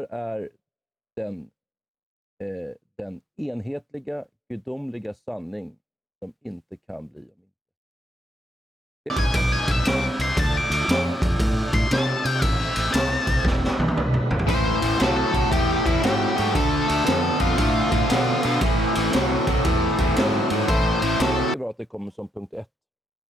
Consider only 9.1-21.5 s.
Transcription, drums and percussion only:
9.16 kick, ride
9.34 kick, ride
9.68 kick, ride
9.85 snare, ride
10.20 ride
10.37 kick, ride
10.72 ride
10.89 snare, ride
11.22 kick, ride
11.40 kick, ride
11.73 kick, ride
11.91 snare, ride
12.25 ride
12.42 kick, ride
12.76 ride
12.94 snare, ride
13.27 kick, ride
13.45 kick, snare
13.64 snare
13.80 high tom
13.88 high tom
13.97 mid tom
14.14 mid tom
14.31 floor tom
14.39 floor tom
14.48 kick, ride
14.82 ride
15.00 snare, ride
15.34 kick, ride
15.52 kick, ride
15.86 kick, ride
16.03 snare, ride
16.38 ride
16.55 kick, ride
16.89 ride
17.06 snare, ride
17.40 kick, ride
17.58 kick, ride
17.92 kick, ride
18.10 snare, ride
18.43 ride
18.61 kick, ride
18.95 ride
19.13 snare, ride
19.47 kick, ride
19.65 kick, ride
19.98 kick, ride
20.16 snare, ride
20.50 ride
20.68 kick, ride
21.02 ride
21.20 snare, ride

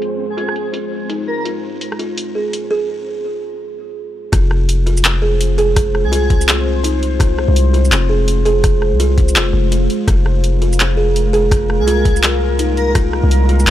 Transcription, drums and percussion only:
0.02 closed hi-hat
0.38 closed hi-hat
0.49 cross-stick
0.56 closed hi-hat
0.74 closed hi-hat
1.10 closed hi-hat
1.45 closed hi-hat
1.81 closed hi-hat
1.92 cross-stick
1.99 closed hi-hat
2.18 closed hi-hat
2.53 closed hi-hat
4.33 kick, cross-stick, closed hi-hat
4.51 cross-stick
4.69 closed hi-hat
4.87 closed hi-hat
4.97 shaker
5.05 clap, closed hi-hat
5.41 closed hi-hat
5.59 closed hi-hat
5.76 kick, cross-stick, closed hi-hat
5.95 cross-stick
6.13 closed hi-hat
6.30 kick, closed hi-hat
6.41 shaker
6.49 clap, closed hi-hat
6.84 closed hi-hat
7.03 closed hi-hat
7.20 kick, cross-stick, closed hi-hat
7.38 cross-stick
7.56 closed hi-hat
7.74 closed hi-hat
7.85 shaker
7.92 clap, closed hi-hat
8.28 closed hi-hat
8.46 closed hi-hat
8.64 kick, cross-stick, closed hi-hat
8.82 cross-stick
9.00 closed hi-hat
9.18 kick, closed hi-hat
9.28 shaker
9.36 clap, closed hi-hat
9.72 closed hi-hat
9.90 closed hi-hat
10.08 kick, cross-stick, closed hi-hat
10.26 cross-stick
10.44 closed hi-hat
10.62 closed hi-hat
10.73 shaker
10.80 clap, closed hi-hat
11.16 closed hi-hat
11.34 closed hi-hat
11.51 kick, cross-stick, closed hi-hat
11.70 cross-stick
11.88 closed hi-hat
12.05 kick, closed hi-hat
12.16 shaker
12.23 clap, closed hi-hat
12.59 closed hi-hat
12.77 closed hi-hat
12.95 kick, cross-stick, closed hi-hat
13.13 cross-stick
13.31 closed hi-hat
13.49 closed hi-hat
13.60 shaker

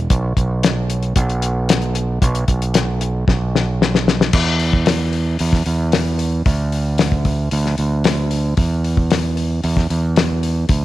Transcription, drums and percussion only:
0.10 kick, closed hi-hat
0.37 kick, closed hi-hat
0.63 snare, closed hi-hat
0.90 closed hi-hat
1.03 closed hi-hat
1.16 kick, closed hi-hat
1.30 closed hi-hat
1.42 closed hi-hat
1.69 snare, closed hi-hat
1.82 closed hi-hat
1.95 closed hi-hat
2.22 kick, closed hi-hat
2.35 closed hi-hat
2.48 kick, closed hi-hat
2.62 closed hi-hat
2.74 snare, closed hi-hat
3.01 closed hi-hat
3.28 kick, snare
3.56 snare
3.82 snare
3.95 snare
4.08 snare
4.21 snare
4.33 kick, crash
4.59 open hi-hat
4.73 kick
4.86 snare, open hi-hat
5.13 open hi-hat
5.39 open hi-hat
5.53 kick, snare
5.66 open hi-hat
5.92 snare, open hi-hat
6.19 open hi-hat
6.46 kick, open hi-hat
6.72 open hi-hat
6.98 snare, open hi-hat
7.12 kick
7.25 kick, open hi-hat
7.51 open hi-hat
7.66 snare
7.78 open hi-hat
8.04 snare, open hi-hat
8.31 open hi-hat
8.57 kick, open hi-hat
8.84 open hi-hat
8.97 kick
9.11 snare, open hi-hat
9.37 open hi-hat
9.64 open hi-hat
9.77 kick, snare
9.90 open hi-hat
10.16 snare, open hi-hat
10.43 open hi-hat
10.69 kick, open hi-hat

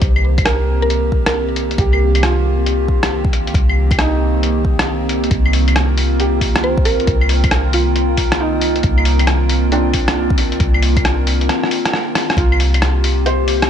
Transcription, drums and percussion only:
0.02 kick, closed hi-hat
0.16 claves
0.38 kick, closed hi-hat, claves
0.46 cross-stick, closed hi-hat
0.90 closed hi-hat
1.12 kick
1.26 cross-stick, closed hi-hat
1.56 closed hi-hat
1.71 closed hi-hat
1.78 kick, closed hi-hat
1.93 claves
2.15 closed hi-hat, claves
2.23 cross-stick, closed hi-hat
2.66 closed hi-hat
2.88 kick
3.03 cross-stick, closed hi-hat
3.25 kick
3.33 closed hi-hat
3.47 closed hi-hat
3.54 kick, closed hi-hat
3.69 claves
3.91 kick, closed hi-hat, claves
3.99 cross-stick, closed hi-hat
4.43 closed hi-hat
4.65 kick
4.79 cross-stick, closed hi-hat
5.09 closed hi-hat
5.24 closed hi-hat
5.31 kick, closed hi-hat
5.46 claves
5.53 open hi-hat
5.68 closed hi-hat, claves
5.76 cross-stick, closed hi-hat
5.98 open hi-hat
6.20 closed hi-hat
6.41 kick, open hi-hat
6.56 cross-stick, closed hi-hat
6.78 kick
6.85 open hi-hat
7.00 closed hi-hat
7.07 kick, closed hi-hat
7.21 claves
7.29 open hi-hat
7.44 kick, closed hi-hat, claves
7.51 cross-stick, closed hi-hat
7.73 open hi-hat
7.96 closed hi-hat
8.17 kick, open hi-hat
8.32 cross-stick, closed hi-hat
8.61 open hi-hat
8.76 closed hi-hat
8.83 kick, closed hi-hat
8.98 claves
9.05 open hi-hat
9.19 closed hi-hat, claves
9.27 cross-stick, closed hi-hat
9.49 open hi-hat
9.72 closed hi-hat
9.94 kick, open hi-hat
10.08 cross-stick, closed hi-hat
10.30 kick
10.38 open hi-hat
10.52 closed hi-hat
10.60 kick, closed hi-hat
10.74 claves
10.83 open hi-hat
10.97 kick, closed hi-hat, claves
11.05 cross-stick, closed hi-hat
11.27 open hi-hat
11.41 closed hi-hat
11.49 cross-stick, closed hi-hat
11.64 cross-stick
11.71 open hi-hat
11.86 cross-stick, closed hi-hat
11.93 cross-stick
12.15 cross-stick, open hi-hat
12.30 cross-stick, closed hi-hat
12.37 kick, closed hi-hat
12.52 claves
12.60 open hi-hat
12.74 closed hi-hat, claves
12.82 cross-stick, closed hi-hat
13.04 open hi-hat
13.26 closed hi-hat
13.48 open hi-hat
13.62 cross-stick, closed hi-hat

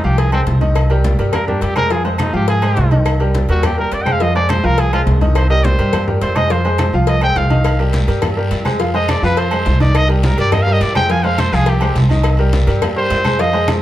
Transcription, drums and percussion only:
0.04 high conga
0.18 cowbell, high conga, low agogo
0.32 high conga, low agogo, claves
0.47 cowbell, high conga
0.61 high conga, low agogo
0.75 cowbell, low agogo, claves
0.90 high conga, low agogo
1.04 cowbell, high conga
1.19 high conga, low agogo
1.33 cowbell, high conga, low conga, low agogo, claves
1.48 high conga, low conga
1.61 cowbell, high conga, low agogo
1.76 high conga, low agogo, claves
1.90 cowbell, high conga
2.05 high conga, low agogo
2.18 cowbell, high conga, low agogo, claves
2.35 high conga
2.48 cowbell, high conga, low agogo
2.62 high conga, low agogo, claves
2.76 cowbell, high conga, low timbale
2.91 high conga, low agogo
3.06 cowbell, low agogo, claves
3.20 high conga, low agogo
3.35 cowbell, high conga
3.49 high conga, low agogo
3.63 cowbell, high conga, low conga, low agogo, claves
3.78 high conga
3.92 cowbell, high conga, low agogo
4.06 high conga, low agogo, claves
4.20 cowbell, high conga
4.36 high conga, low agogo
4.49 cowbell, high conga, low agogo, claves
4.65 high conga
4.78 cowbell, high conga, low agogo
4.93 high conga, low agogo, claves
5.07 cowbell, high conga, low timbale
5.21 high conga, low agogo
5.35 cowbell, low agogo, claves
5.50 high conga, low agogo
5.64 cowbell, high conga
5.79 low agogo
5.93 cowbell, high conga, low conga, low agogo, claves
6.08 high conga, low conga
6.21 cowbell, high conga, low timbale, low agogo
6.36 high conga, low agogo, claves
6.50 cowbell, high conga
6.65 high conga, low agogo
6.78 cowbell, high conga, low agogo, claves
6.94 high conga
7.07 cowbell, high conga, low agogo
7.21 high conga, low agogo, claves
7.36 cowbell, high conga, low timbale
7.50 high conga, low agogo
7.64 cowbell, high conga, low agogo, long guiro, claves
7.79 high conga, low agogo
7.93 cowbell, high conga, short guiro
8.08 high conga, low agogo, short guiro
8.22 cowbell, high conga, low conga, low agogo, long guiro, claves
8.37 high conga
8.51 cowbell, high conga, low timbale, low agogo, short guiro
8.65 high conga, low agogo, short guiro, claves
8.80 cowbell, high conga, long guiro
8.94 high conga, low agogo
9.09 cowbell, high conga, low agogo, short guiro, claves
9.24 high conga, short guiro
9.37 cowbell, high conga, low agogo, long guiro
9.51 high conga, low agogo, claves
9.66 cowbell, high conga, low timbale, short guiro
9.80 high conga, low agogo, short guiro
9.95 cowbell, high conga, low agogo, long guiro, claves
10.10 high conga, low agogo
10.23 cowbell, high conga, short guiro
10.38 high conga, low agogo, short guiro
10.52 cowbell, high conga, low conga, low agogo, long guiro, claves
10.67 high conga
10.81 cowbell, high conga, low timbale, low agogo, short guiro
10.95 high conga, low agogo, short guiro, claves
11.10 cowbell, high conga, long guiro
11.23 high conga, low agogo
11.38 cowbell, high conga, low agogo, short guiro, claves
11.53 high conga, short guiro
11.66 cowbell, high conga, low agogo, long guiro
11.81 high conga, low agogo, claves
11.95 cowbell, high conga, low timbale, short guiro
12.09 high conga, low agogo, short guiro
12.23 cowbell, high conga, low agogo, long guiro, claves
12.38 high conga, low agogo
12.53 cowbell, high conga, short guiro
12.67 high conga, low agogo, short guiro
12.82 cowbell, high conga, low conga, low agogo, long guiro, claves
12.96 high conga
13.10 cowbell, high conga, low timbale, low agogo, short guiro
13.25 high conga, low agogo, short guiro, claves
13.39 cowbell, high conga, long guiro
13.53 high conga, low agogo
13.68 cowbell, high conga, low agogo, short guiro, claves

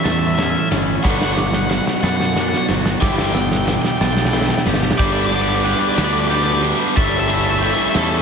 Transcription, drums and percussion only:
0.05 snare, ride
0.39 snare, ride
0.72 snare, ride
1.05 kick, snare
1.21 snare
1.37 snare
1.53 snare
1.71 snare
1.87 snare
2.04 snare
2.20 snare
2.36 snare
2.53 snare
2.69 snare
2.86 snare
3.02 kick, snare
3.18 snare
3.35 snare
3.52 snare
3.68 snare
3.84 snare
4.01 snare
4.17 snare
4.25 snare
4.33 snare
4.41 snare
4.49 snare
4.58 snare
4.66 snare
4.74 snare
4.82 snare
4.91 snare
4.99 kick, crash
5.32 ride
5.65 ride
5.98 snare, ride
6.31 ride
6.64 ride
6.97 kick, ride
7.30 ride
7.62 ride
7.95 snare, ride

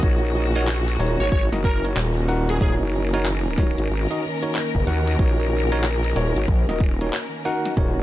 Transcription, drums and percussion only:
0.03 kick
0.55 closed hi-hat
0.67 clap
0.88 closed hi-hat
0.96 closed hi-hat
1.00 closed hi-hat, open hi-hat
1.07 closed hi-hat
1.11 closed hi-hat
1.20 closed hi-hat
1.32 kick
1.53 snare
1.64 kick
1.85 closed hi-hat
1.97 clap
2.29 open hi-hat
2.49 snare, closed hi-hat
2.61 kick
3.14 closed hi-hat
3.25 clap
3.58 kick, snare
3.78 closed hi-hat
4.11 closed hi-hat
4.43 closed hi-hat
4.55 clap
4.75 kick
4.87 open hi-hat
5.07 closed hi-hat
5.19 kick
5.40 closed hi-hat
5.72 closed hi-hat
5.84 clap
6.04 closed hi-hat
6.16 open hi-hat
6.37 closed hi-hat
6.48 kick
6.69 snare, closed hi-hat
6.80 kick
7.01 closed hi-hat
7.13 clap
7.45 open hi-hat
7.65 snare, closed hi-hat
7.77 kick

